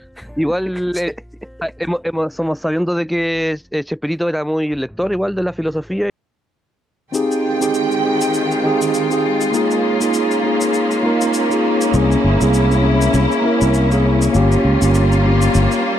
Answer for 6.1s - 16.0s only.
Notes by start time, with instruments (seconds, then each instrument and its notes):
7.12 string section D#3 G#3 F4 G5, tine electric piano C4 D#4 G4 G#4, cabasa
7.31 cabasa
7.60 tine electric piano C4 D#4 G4 G#4, cabasa
7.74 cabasa
7.91 cabasa
8.03 tine electric piano C4 D#4 G4 G#4
8.21 cabasa
8.34 cabasa
8.51 cabasa
8.63 tine electric piano C4 D#4 G4 G#4
8.82 cabasa
8.94 cabasa
9.09 tine electric piano C4 D#4 G4 G#4, cabasa
9.41 cabasa
9.53 tine electric piano A#3 D#4 F4 G#4, string section A#3 C#4, cabasa
9.71 cabasa
10.00 tine electric piano A#3 D#4 F4 G#4, cabasa
10.14 cabasa
10.31 cabasa
10.43 tine electric piano A#3 D#4 F4 G#4
10.61 cabasa
10.74 cabasa
10.91 cabasa
11.03 tine electric piano A#3 D#4 F4 A#4
11.21 cabasa
11.34 cabasa
11.49 tine electric piano A#3 D#4 F4 G#4, cabasa
11.81 cabasa
11.92 fretless electric bass C2, tine electric piano A#3 C#4 E4 G#4, string section E4, cabasa
12.12 cabasa
12.24 fretless electric bass G1
12.40 fretless electric bass C2, tine electric piano A#3 C#4 E4 G#4, cabasa
12.54 cabasa
12.71 cabasa
12.82 tine electric piano A#3 C#4 E4 G#4
13.01 cabasa
13.14 fretless electric bass C2, cabasa
13.32 cabasa
13.42 tine electric piano A#3 C#4 E4
13.46 tine electric piano A#4
13.61 fretless electric bass C2, cabasa
13.74 cabasa
13.89 tine electric piano A#3 C#4 E4 G#4, cabasa
14.22 cabasa
14.33 fretless electric bass G1, string section G3 A#3 F4, tine electric piano A#3 C#4 F4 G4, cabasa
14.52 cabasa
14.65 fretless electric bass C#2
14.81 fretless electric bass G1, tine electric piano A#3 C#4 F4 G4, cabasa
14.94 cabasa
15.12 cabasa
15.24 tine electric piano A#3 C#4 F4 G4
15.42 cabasa
15.54 fretless electric bass G1, cabasa
15.72 cabasa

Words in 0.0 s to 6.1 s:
Igual eh, hemos, hemos- somos sabiendo de que eh, Chespirito era muy lector igual de la filosofía